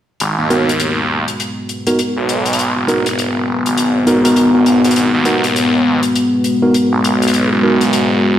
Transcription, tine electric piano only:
0.50 B3 D#4 F#4 A#4
1.87 B3 D#4 F#4 A#4
2.88 B3 D#4 F#4 A#4
4.07 B3 D#4 F#4 A#4
4.25 B3 D#4 F#4 A#4
4.54 B3 D#4 F#4 A#4
5.25 B3 D#4 F#4 A#4
6.62 B3 D#4 F#4 A#4
7.63 B3 D#4 F#4 A#4

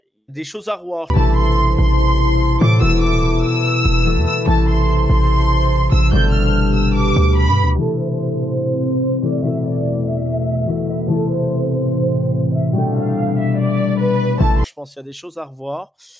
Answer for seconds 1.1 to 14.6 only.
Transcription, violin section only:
1.17 A5
1.37 C6
1.79 C6
2.61 D6
2.82 E6
3.03 D6
3.44 E6
4.27 E6
4.48 A5
4.68 C6
5.10 C6
5.92 E6
6.13 G6
6.34 F6
6.75 E6
6.96 D6
7.37 B5
7.79 A4
7.99 C5
8.41 C5
9.23 D5
9.44 E5
9.65 D5
10.06 E5
10.89 E5
11.10 A4
11.30 C5
11.72 C5
12.54 E5
12.75 G5
12.96 F5
13.37 E5
13.58 D5
13.99 B4
14.41 A5
14.61 C6

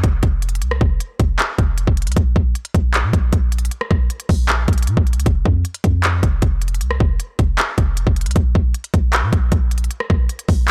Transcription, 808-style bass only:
0.04 F1
0.23 F1
0.62 C2
0.81 F1
1.20 F1
1.58 F1
1.87 F1
2.07 C2
2.17 A#1
2.36 A#1
2.74 A#1
3.04 A#2
3.13 A#1
3.33 A#1
3.91 A#1
4.29 A#1
4.68 A#1
4.87 A#2
4.97 A#1
5.16 C#2
5.26 F1
5.45 F2
5.84 F2
6.23 F1
6.42 F1
6.81 C2
7.00 F1
7.39 F1
7.78 F1
8.07 F1
8.26 C2
8.36 A#1
8.55 A#1
8.94 A#1
9.23 A#2
9.33 A#1
9.52 A#1
10.10 A#1
10.49 A#1

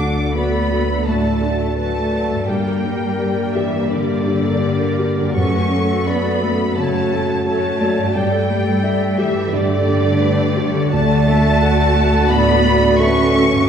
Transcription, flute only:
Already playing: F#5
0.36 D5
1.08 D5
1.78 D5
2.49 A#4
3.56 G4
3.92 G4
5.36 F#5
6.07 D5
6.76 C#5
7.45 C#5
8.15 D5
9.19 G4
9.53 G4
10.93 D5
12.31 D5
13.00 E5

